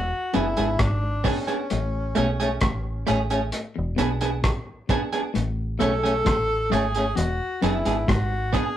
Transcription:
0.00 0.11 E1 loud
0.00 0.37 F#4 loud
0.34 0.57 F#1 medium
0.34 0.48 F#2 medium
0.34 0.44 B3 medium
0.34 0.45 D4 medium
0.34 0.82 E4 loud
0.34 0.45 G#4 medium
0.34 closed hi-hat medium
0.57 0.79 G#1 medium
0.57 0.70 G#2 medium
0.57 0.66 B3 medium
0.57 0.66 D4 medium
0.57 0.65 G#4 medium
0.57 closed hi-hat medium
0.79 1.22 G#1 loud
0.79 1.06 G#2 medium
0.79 1.27 D4 loud
0.79 kick loud
0.79 cross-stick loud
0.79 closed hi-hat loud
1.24 1.35 B3 medium
1.24 3.07 C#4 medium
1.24 1.36 D4 loud
1.24 1.36 G#4 medium
1.24 kick medium
1.24 open hi-hat medium
1.47 1.56 B3 medium
1.47 1.56 D4 medium
1.47 1.56 G#4 medium
1.47 closed hi-hat medium
1.70 2.14 A1 loud
1.70 1.98 A2 medium
1.70 closed hi-hat medium
2.15 2.59 B1 medium
2.15 2.43 B2 medium
2.15 2.26 A3 medium
2.15 2.27 C#4 loud
2.15 2.27 G#4 loud
2.15 closed hi-hat medium
2.40 2.48 A3 medium
2.40 2.48 C#4 medium
2.40 2.47 G#4 medium
2.40 closed hi-hat medium
2.61 3.04 A1 medium
2.61 2.89 A2 medium
2.61 kick loud
2.61 cross-stick loud
2.61 closed hi-hat loud
3.07 3.50 A1 medium
3.07 3.34 A2 medium
3.07 3.17 A3 medium
3.07 3.18 C#4 medium
3.07 3.18 G#4 loud
3.07 closed hi-hat medium
3.30 3.39 A3 medium
3.30 3.38 C#4 medium
3.30 3.38 G#4 medium
3.30 closed hi-hat medium
3.52 closed hi-hat loud
3.76 3.98 E1 loud
3.76 3.89 E2 medium
3.96 4.41 B1 loud
3.96 4.24 B2 medium
3.96 4.09 B3 medium
3.96 4.09 D4 medium
3.96 4.09 G#4 medium
3.96 closed hi-hat medium
4.21 4.30 B3 medium
4.21 4.30 D4 medium
4.21 4.29 G#4 medium
4.21 closed hi-hat medium
4.44 kick loud
4.44 cross-stick loud
4.44 closed hi-hat loud
4.89 5.00 B3 medium
4.89 5.00 D4 loud
4.89 5.01 G#4 loud
4.89 kick medium
4.89 closed hi-hat medium
5.12 5.21 B3 medium
5.12 5.21 D4 medium
5.12 5.20 G#4 medium
5.12 closed hi-hat medium
5.34 5.78 A1 loud
5.34 5.61 A2 medium
5.34 closed hi-hat medium
5.79 6.23 B1 medium
5.79 6.07 B2 medium
5.79 5.91 A3 medium
5.79 5.91 C#4 loud
5.79 5.91 G#4 loud
5.79 6.73 A4 loud
5.79 closed hi-hat medium
6.03 6.12 A3 medium
6.03 6.12 C#4 medium
6.03 6.11 G#4 medium
6.03 closed hi-hat medium
6.25 6.69 A1 medium
6.25 6.52 A2 medium
6.25 kick loud
6.25 cross-stick loud
6.25 closed hi-hat loud
6.70 7.14 G#1 medium
6.70 6.98 G#2 medium
6.70 6.82 A3 medium
6.70 6.82 C#4 medium
6.70 7.18 G#4 loud
6.70 6.83 G#4 loud
6.70 closed hi-hat medium
6.95 7.04 A3 medium
6.95 7.04 C#4 medium
6.95 7.03 G#4 medium
6.95 closed hi-hat medium
7.16 7.39 E1 loud
7.16 7.30 E2 medium
7.16 7.62 F#4 loud
7.16 closed hi-hat loud
7.62 7.85 F#1 medium
7.62 7.76 F#2 medium
7.62 7.73 B3 medium
7.62 7.74 D4 medium
7.62 8.11 E4 medium
7.62 7.74 G#4 medium
7.62 closed hi-hat medium
7.85 8.07 G#1 medium
7.85 7.99 G#2 medium
7.85 7.94 B3 medium
7.85 7.94 D4 medium
7.85 7.94 G#4 medium
7.85 closed hi-hat medium
8.08 8.50 G#1 loud
8.08 8.35 G#2 medium
8.08 8.55 F#4 loud
8.08 kick loud
8.08 cross-stick loud
8.08 closed hi-hat loud
8.53 8.64 B3 medium
8.53 8.64 D4 medium
8.53 8.76 G#4 loud
8.53 8.64 G#4 medium
8.53 kick medium
8.53 closed hi-hat medium

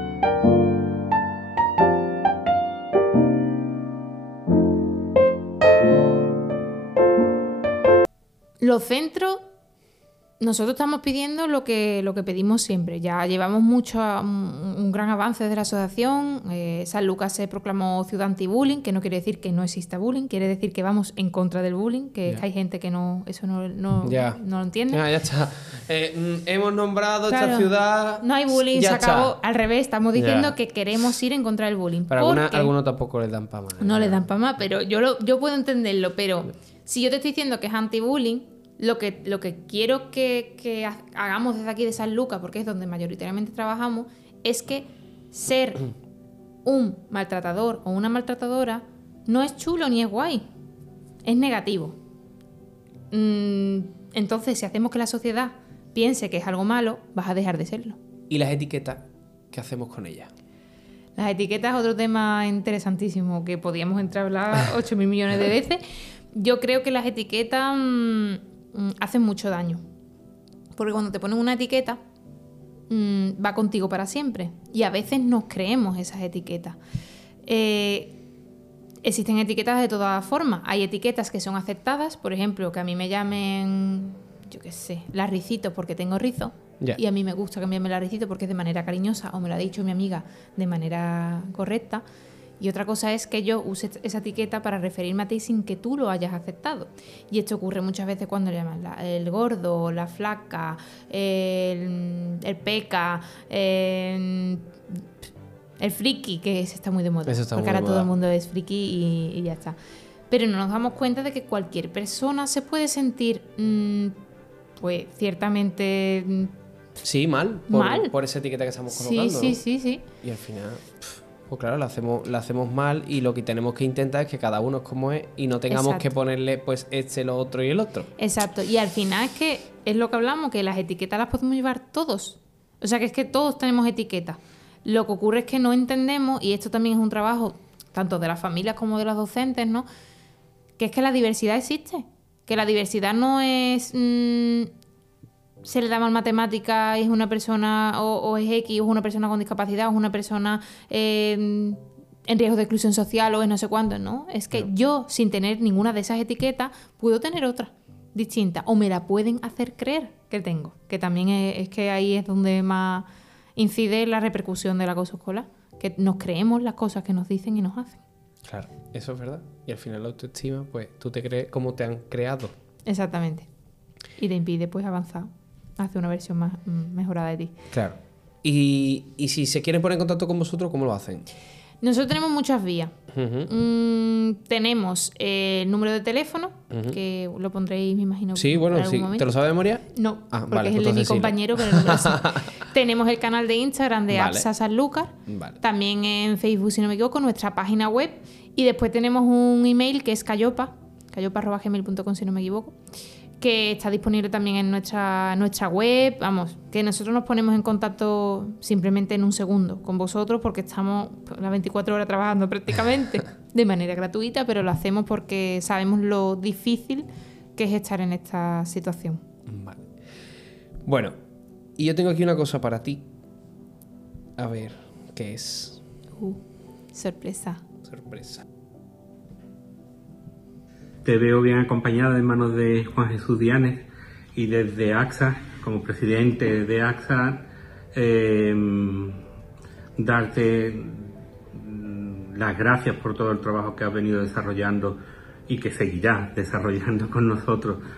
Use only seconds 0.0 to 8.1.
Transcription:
0.00 0.43 D2 soft
0.00 0.43 C3 soft
0.00 0.45 F#3 soft
0.00 0.42 A#3 soft
0.00 0.19 A4 medium
0.00 0.19 C5 medium
0.00 0.24 F#5 medium
0.23 1.55 A#4 medium
0.23 1.54 D5 medium
0.23 1.07 G5 medium
0.43 3.13 G2 soft
0.43 3.14 D3 soft
0.43 3.12 A#3 soft
0.43 3.14 F4 medium
1.12 1.59 A5 medium
1.57 1.77 A#5 medium
1.78 3.13 F3 soft
1.78 3.14 C4 soft
1.78 2.93 G4 soft
1.78 2.92 D5 medium
1.78 2.45 F5 medium
1.78 2.26 A5 medium
2.25 2.30 G5 medium
2.46 2.89 F5 medium
2.93 4.92 G4 medium
2.93 4.46 A#4 medium
2.93 4.91 D5 medium
3.14 4.49 C3 soft
3.14 4.49 A#3 soft
3.14 4.49 D4 soft
3.14 4.49 D#4 medium
4.47 5.83 F2 medium
4.47 5.83 F3 soft
4.47 5.82 A3 soft
4.52 5.85 D#4 medium
5.16 5.26 C5 medium
5.61 6.94 A4 medium
5.61 6.94 C5 medium
5.61 6.26 D#5 loud
5.79 8.05 A#2 medium
5.79 8.05 A3 soft
5.87 8.05 D3 medium
5.87 8.05 C4 medium
6.50 6.98 D5 medium
6.96 7.86 F4 medium
6.96 7.86 A4 medium
6.96 7.67 C5 medium
7.17 8.05 A#3 soft
7.17 8.05 D4 soft
7.64 7.84 D5 medium
7.84 8.05 F4 medium
7.84 8.05 A4 medium
7.84 8.05 C5 medium

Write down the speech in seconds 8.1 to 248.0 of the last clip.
Los centros, nosotros estamos pidiendo lo que, lo que pedimos siempre. Ya llevamos mucho, un, un gran avance de la asociación. Eh, San Lucas se proclamó ciudad anti-bullying, que no quiere decir que no exista bullying, quiere decir que vamos en contra del bullying, que hay gente que no, eso no, no, no lo entiende. Ah, ya está. Eh, mm, hemos nombrado esta ciudad. No hay bullying, ya se está. acabó. Al revés, estamos diciendo que queremos ir en contra del bullying. Pero alguna- algunos tampoco les dan para más. No le dan para más, pero yo, lo, yo puedo entenderlo. Pero si yo te estoy diciendo que es anti-bullying, lo que, lo que quiero que, que ha- hagamos desde aquí de San Lucas, porque es donde mayoritariamente trabajamos, es que ser un maltratador o una maltratadora no es chulo ni es guay. Es negativo. Mm, entonces, si hacemos que la sociedad piense que es algo malo, vas a dejar de serlo. ¿Y las etiquetas? ¿Qué hacemos con ellas? Las etiquetas es otro tema interesantísimo que podíamos entrar a hablar 8 mil millones de veces. Yo creo que las etiquetas mm, hacen mucho daño. Porque cuando te ponen una etiqueta, mm, va contigo para siempre. Y a veces nos creemos esas etiquetas. Eh, existen etiquetas de todas formas. Hay etiquetas que son aceptadas, por ejemplo, que a mí me llamen, yo qué sé, las ricitos porque tengo rizo. Y a mí me gusta cambiarme la ricito porque es de manera cariñosa o me lo ha dicho mi amiga de manera correcta. Y otra cosa es que yo use esa etiqueta para referirme a ti sin que tú lo hayas aceptado. Y esto ocurre muchas veces cuando le llaman la- el gordo, la flaca, el, el peca, el, el friki, que ese está muy de moda. Eso está porque muy ahora todo el mundo es friki y, y ya está. Pero no nos damos cuenta de que cualquier persona se puede sentir, mm, pues, ciertamente mm, Sí, mal. Por, Mal. por esa etiqueta que estamos Sí, colocando. sí, ¿no? sí, sí. Y al final, pues claro, la hacemos, la hacemos mal y lo que tenemos que intentar es que cada uno es como es y no tengamos Exacto. que ponerle pues este, lo otro y el otro. Exacto. Y al final es que es lo que hablamos, que las etiquetas las podemos llevar todos. O sea que es que todos tenemos etiquetas. Lo que ocurre es que no entendemos, y esto también es un trabajo tanto de las familias como de los docentes, ¿no? Que es que la diversidad existe. Que la diversidad no es. mm, se le da mal matemática es una persona o, o es X, o es una persona con discapacidad, o es una persona eh, en riesgo de exclusión social o es no sé cuánto, ¿no? Es que yo, sin tener ninguna de esas etiquetas, puedo tener otra distinta o me la pueden hacer creer que tengo. Que también es, es que ahí es donde más incide la repercusión del acoso escolar. Que nos creemos las cosas que nos dicen y nos hacen. Claro, eso es verdad. Y al final la autoestima, pues tú te crees como te han creado. Exactamente. Y te impide pues avanzar hacia una versión más mm, mejorada de ti. Claro. Y, y si se quieren poner en contacto con vosotros, ¿cómo lo hacen? Nosotros tenemos muchas vías. Mm, tenemos eh, el número de teléfono, que lo pondréis, me imagino. Sí, en bueno, algún sí. momento. ¿Te lo sabes de memoria? No, Ah, porque vale, es el de mi no. compañero, pero sí. Tenemos el canal de Instagram de Vale. Sanlúcar. Vale. También en Facebook, si no me equivoco, nuestra página web. Y después tenemos un email que es cayopa, cayopa.gmail.com si no me equivoco, que está disponible también en nuestra, nuestra web. Vamos, que nosotros nos ponemos en contacto simplemente en un segundo con vosotros porque estamos las 24 horas trabajando prácticamente de manera gratuita, pero lo hacemos porque sabemos lo difícil que es estar en esta situación. Vale. Bueno, y yo tengo aquí una cosa para ti. A ver, ¿qué es? Uh, sorpresa. Sorpresa. Te veo bien acompañada en manos de Juan Jesús Dianes y desde AXA, como presidente de AXA, eh, darte las gracias por todo el trabajo que has venido desarrollando y que seguirás desarrollando con nosotros